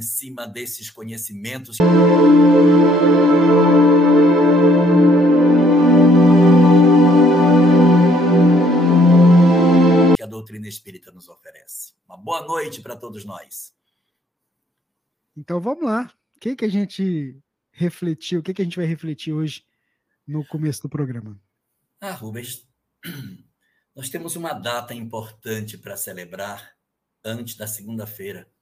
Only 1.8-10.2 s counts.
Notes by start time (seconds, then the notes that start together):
Already playing: F3 D4 E4 A4 C5
4.71 F3 B3 D4 G4 B4
8.02 C4 E4 A4 C5